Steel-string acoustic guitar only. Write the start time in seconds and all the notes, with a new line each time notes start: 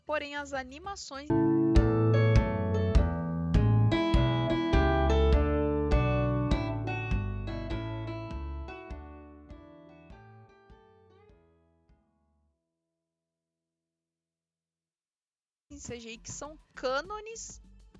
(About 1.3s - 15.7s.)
Already playing: A2 A3 E4
1.75 E2 A4
2.14 C#5
2.36 A3
2.74 A4
2.97 E2
3.55 G#3
3.92 E4
4.15 E2 G#3
4.50 E4
4.73 G#3 G4
5.09 A4
5.33 D3 D4
5.91 D4 F#4
6.51 A2 E4
6.87 F#4
7.47 B2 E4
7.70 A2 A3 C#4 E4
8.07 E4
8.30 A3
8.68 F#4
8.90 D3 D4
9.49 D4 E4
9.89 F#4
10.10 A2 A3 C#4 G4
10.49 G4
10.69 A3 A4
11.10 G#4
11.28 E2 E4
11.88 G#3
12.06 F#4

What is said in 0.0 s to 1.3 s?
porém as animações